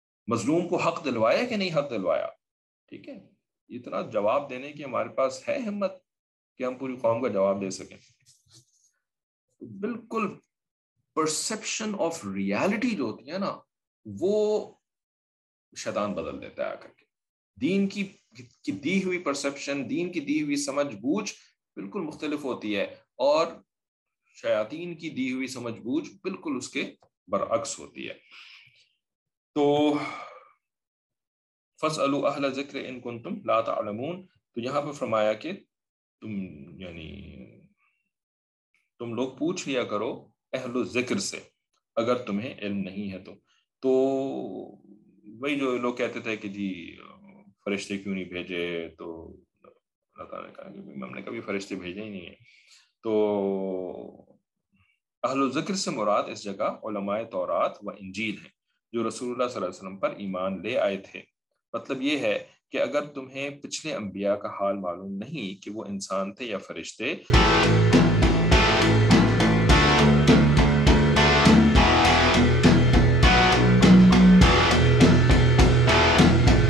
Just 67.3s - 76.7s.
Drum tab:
RD |x-x-x-x-x-x-x-x-|x-x-x-x-x-x-x-x-|x-x-x-x-x-x-x-x-|x-x-x-x-x-x-x-x-|
SD |----o-------oo--|----o-------o---|----o-------oo--|----o-------o---|
BD |o-----o-o-------|o-----o-o-----o-|------o-o-------|o-----o-o-----o-|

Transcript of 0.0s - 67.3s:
مظلوم کو حق دلوایا کہ نہیں حق دلوایا؟ ٹھیک ہے؟ اتنا جواب دینے کی ہمارے پاس ہے ہمت کہ ہم پوری قوم کا جواب دے سکیں۔ بالکل پرسپشن آف ریالٹی جو ہوتی ہے نا، وہ شیطان بدل دیتا ہے آ کر کے۔ دین کی دی ہوئی پرسپشن دین کی دی ہوئی سمجھ بوجھ بالکل مختلف ہوتی ہے اور شیاطین کی دی ہوئی سمجھ بوجھ بالکل اس کے برعکس ہوتی ہے۔ تو فص اہل ذکر ان کن تم لا تعلمون تو یہاں پہ فرمایا کہ تم یعنی تم لوگ پوچھ لیا کرو اہل ذکر سے اگر تمہیں علم نہیں ہے تو۔ تو وہی جو لوگ کہتے تھے کہ جی فرشتے کیوں نہیں بھیجے؟ تو اللہ تعالیٰ نے کہا کہ ہم نے کبھی فرشتے بھیجے ہی نہیں ہیں۔ تو اہل ذکر سے مراد اس جگہ علماء تورات و انجیل ہیں جو رسول اللہ صلی اللہ علیہ وسلم پر ایمان لے آئے تھے۔ مطلب یہ ہے کہ اگر تمہیں پچھلے انبیاء کا حال معلوم نہیں کہ وہ انسان تھے یا فرشتے،